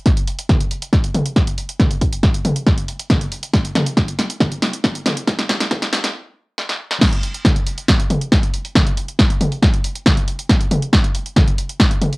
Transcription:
\new DrumStaff \with { instrumentName = "Drums" } \drummode { \time 4/4 \tempo 4 = 138 <hh bd sn>16 hh16 hho16 hh16 <hh bd sn toml>16 hh16 hho16 hh16 <hh bd sn>16 hh16 <hho toml>16 hh16 <hh bd sn>16 hh16 hho16 hh16 | <hh bd sn toml>16 hh16 <hho bd>16 hh16 <hh bd sn>16 hh16 <hho toml>16 hh16 <hh bd sn>16 hh16 hho16 hh16 <hh bd sn toml>16 hh16 hho16 hh16 | <hh bd sn>16 hh16 <hho sn toml>16 hh16 <hh bd sn>16 hh16 <hho sn>16 hh16 <hh bd sn toml>16 hh16 <hho sn>16 hh16 <hh bd sn>16 hh16 <hho sn toml>16 hh16 | <hh bd sn>16 <hh sn>16 <hho bd sn>16 <hh sn>16 <hh bd sn toml>16 <hh sn>16 <hho sn>16 <hh sn>16 r4 sn16 sn8 sn16 |
<cymc hh bd sn>16 hh16 hho16 hh16 <hh bd sn toml>16 hh16 hho16 hh16 <hh bd sn>16 hh16 <hho toml>16 hh16 <hh bd sn>16 hh16 hho16 hho16 | <hh bd sn toml>16 hh16 hho16 hh16 <hh bd sn>16 hh16 <hho toml>16 hho16 <hh bd sn>16 hh16 hho16 hh16 <hh bd sn toml>16 hh16 hho16 hh16 | <hh bd sn>16 hh16 <hho toml>16 hh16 <hh bd sn>16 hh16 hho16 hh16 <hh bd sn toml>16 hh16 hho16 hh16 <hh bd sn>16 hh16 <hho toml>16 hho16 | }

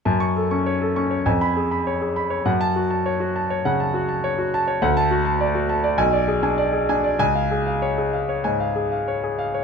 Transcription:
<<
  \new Staff \with { instrumentName = "Grand piano" } { \time 4/4 \key fis \minor \tempo 4 = 100 << { r16 cis'''8 r4. b''8 r4 r16 | r16 a''8 r2. r16 | r16 a''8 r4 r16 gis''8 r4. | gis''8 r2. r8 | } \\ { a''8 a'16 cis'''16 cis''16 a'16 cis'''16 cis''16 gis''8 gis'16 b''16 cis''16 gis'16 b''16 cis''16 | fis''8 fis'16 a''16 cis''16 fis'16 a''16 cis''16 fis''16 a''16 fis'16 a''16 cis''16 fis'16 a''16 cis''16 | fis''8 fis'16 a''16 d''16 fis'16 a''16 d''16 r16 d''16 gis'16 gis''16 d''16 gis'16 gis''16 d''16 | r16 eis''16 gis'16 eis''16 cis''16 gis'16 eis''16 cis''16 gis''16 eis''16 gis'16 eis''16 cis''16 gis'16 eis''16 cis''16 | } >> }
  \new Staff \with { instrumentName = "Grand piano" } { \clef bass \time 4/4 \key fis \minor fis,8. cis'8 r16 cis'8 eis,2 | fis,2 cis8 r4. | d,2 b,,8. d'8 r16 d'8 | cis,2 gis,8 r4. | }
>>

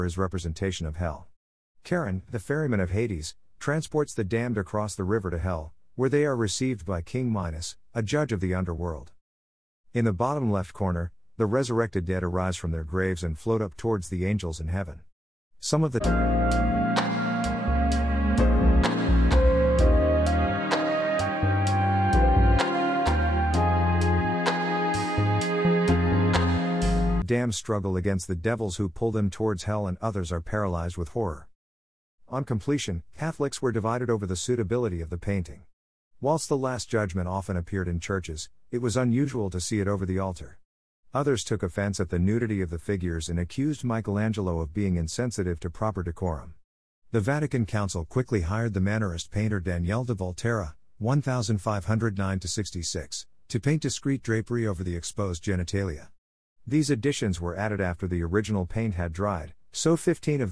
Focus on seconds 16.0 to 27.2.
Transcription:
<<
  \new Staff \with { instrumentName = "Soft synth lead" } { \time 4/4 \key bes \dorian \tempo 4 = 64 f''2. r8 c''8 | ees''8 f''8 ees''8 g''4. f''8 g''8 | aes''2. r4 | }
  \new Staff \with { instrumentName = "Grand piano" } { \time 4/4 \key bes \dorian <bes, f des' ees' aes' c''>4~ <bes, f des' ees' aes' c''>16 r4 r16 <bes, f des' ees' aes' c''>4 r8 | <ees des' f' g' c''>4~ <ees des' f' g' c''>16 r4 r16 <ees des' f' g' ces'' c''>4 r8 | <f c' f' aes' ees''>4~ <f c' f' aes' ees''>16 r4 r16 <f c' f' aes' f''>4 r8 | }
  \new Staff \with { instrumentName = "String section" } { \time 4/4 \key bes \dorian << { <bes des'>1 | ees'2 f'2 | <ees' aes'>1 | } \\ { aes1 | g1 | f1 | } >> }
  \new Staff \with { instrumentName = "Analog synth bass" } { \clef bass \time 4/4 \key bes \dorian bes,,8. r8. des,16 des,8. r16 des,16 r8 des,8 | ees,8. g,16 r8 g,16 g,8. g,16 g,16 r8 ees,8 | f,8. aes,16 r8 aes,16 aes,16 r16 f16 f,16 g,16 f,16 r16 aes,,8 | }
  \new DrumStaff \with { instrumentName = "Drums" } \drummode { \time 4/4 hh8 hh8 <hc hh>8 hh8 hh8 <hh bd>16 bd16 <hc hh>16 bd16 <hc hh bd>8 | <hh bd>8 hh8 <hc hh>8 hh8 hh8 <hh bd>16 bd16 <hc hh>8 <hc hh>8 | hh8 hh8 <hc hh>8 hho8 hh8 hh8 <hc hh>8 hho8 | }
>>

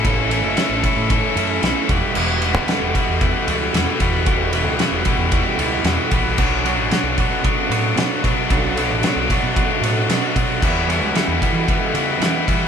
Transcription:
<<
  \new Staff \with { instrumentName = "Distorted electric guitar" } { \time 4/4 \key e \dorian \tempo 4 = 113 <cis' e' a'>8 <cis' e' a'>8 <cis' e' a'>8 <cis' e' a'>8 <cis' e' a'>8 <cis' e' a'>8 <cis' e' a'>8 <g b e'>8 | <g b e'>8 <g b e'>8 <g b e'>8 <g b e'>8 <g b e'>8 <g b e'>8 <g b e'>8 <g b e'>8 | <g b e'>8 <g b e'>8 <g b e'>8 <g b e'>8 <g b e'>8 <g b e'>8 <g b e'>8 <g b e'>8 | <fis b d'>8 <fis b d'>8 <fis b d'>8 <fis b d'>8 <fis b d'>8 <fis b d'>8 <fis b d'>8 <fis b d'>8 |
<fis b d'>8 <fis b d'>8 <fis b d'>8 <fis b d'>8 <fis b d'>8 <fis b d'>8 <fis b d'>8 <fis b d'>8 | <g b e'>8 <g b e'>8 <g b e'>8 <g b e'>8 <g b e'>8 <g b e'>8 <g b e'>8 <g b e'>8 | }
  \new Staff \with { instrumentName = "Clean electric guitar" } { \time 4/4 \key e \dorian <a, e a cis' e'>8 <a, e a cis' e'>8 <a, e a cis' e'>8 <a, e a cis' e'>8 <a, e a cis' e'>8 <a, e a cis' e'>8 <a, e a cis' e'>8 <e, b, e g b fis'>8 | <e, b, e g b fis'>8 <e, b, e g b fis'>8 <e, b, e g b fis'>8 <e, b, e g b fis'>8 <e, b, e g b fis'>8 <e, b, e g b fis'>8 <e, b, e g b fis'>8 <e, b, e g b fis'>8 | <e, b, e g b fis'>8 <e, b, e g b fis'>8 <e, b, e g b fis'>8 <e, b, e g b fis'>8 <e, b, e g b fis'>8 <e, b, e g b fis'>8 <e, b, e g b fis'>8 <e, b, e g b fis'>8 | <b, fis b d' fis' cis''>8 <b, fis b d' fis' cis''>8 <b, fis b d' fis' cis''>8 <b, fis b d' fis' cis''>8 <b, fis b d' fis' cis''>8 <b, fis b d' fis' cis''>8 <b, fis b d' fis' cis''>8 <b, fis b d' fis' cis''>8 |
<b, fis b d' fis' cis''>8 <b, fis b d' fis' cis''>8 <b, fis b d' fis' cis''>8 <b, fis b d' fis' cis''>8 <b, fis b d' fis' cis''>8 <b, fis b d' fis' cis''>8 <b, fis b d' fis' cis''>8 <b, fis b d' fis' cis''>8 | <e, e g b e' fis'>8 <e, e g b e' fis'>8 <e, e g b e' fis'>8 <e, e g b e' fis'>8 <e, e g b e' fis'>8 <e, e g b e' fis'>8 <e, e g b e' fis'>8 <e, e g b e' fis'>8 | }
  \new Staff \with { instrumentName = "Fingered electric bass" } { \clef bass \time 4/4 \key e \dorian a,,8. fis,,16 r16 a,,16 r16 a,8 r16 fis,8 b,,16 r16 e,,16 r16 | e,,8. cis,16 r16 e,,16 r16 e,8 r16 cis,8 e,16 r16 e,8 | e,,8. cis,16 r16 e,,16 r16 e,8 r16 cis,8 e,16 r16 ais,,8 | b,,8. a,,16 r16 b,,16 r16 b,8 r16 a,8 b,16 r16 b,8 |
b,,8. a,,16 r16 b,,16 r16 b,8 r16 a,8 b,16 r16 b,8 | e,8. cis,16 r16 e,16 r16 e8 r16 cis8 e16 r16 e8 | }
  \new DrumStaff \with { instrumentName = "Drums" } \drummode { \time 4/4 <bd cymr>8 cymr8 <cymr sn>8 <bd cymr>8 <bd cymr>8 cymr8 <cymr sn>8 <bd cymr>8 | cymc8 cymr8 <cymr sn>8 <bd cymr>8 <bd cymr>8 cymr8 <cymr sn>8 <bd cymr>8 | <bd cymr>8 cymr8 <cymr sn>8 <bd cymr>8 <bd cymr>8 cymr8 <cymr sn>8 <bd cymr>8 | <cymc bd>8 cymr8 <cymr sn>8 <bd cymr>8 <bd cymr>8 cymr8 <cymr sn>8 <bd cymr>8 |
<bd cymr>8 cymr8 <cymr sn>8 <bd cymr>8 <bd cymr>8 cymr8 <cymr sn>8 <bd cymr>8 | <cymc bd>8 cymr8 <cymr sn>8 <bd cymr>8 <bd cymr>8 cymr8 <cymr sn>8 <bd cymr>8 | }
>>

